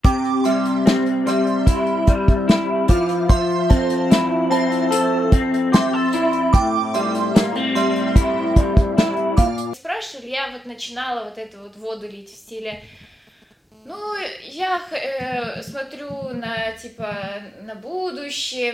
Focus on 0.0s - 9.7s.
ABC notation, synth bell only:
X:1
M:4/4
L:1/16
Q:1/4=74
K:C
V:1 name="Synth bell"
[gd']2 [ec']2 z2 [ec']4 z4 [fd'] z | [ec']2 [ca]2 z2 [ca]4 z2 [ec']3 z | [gd']2 [ec']2 z2 [ec']4 z4 [fd'] z |]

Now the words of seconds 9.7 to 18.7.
спрашивали, я вот начинала вот эту вот воду лить в стиле, ну, я э, смотрю на, типа, на будущее,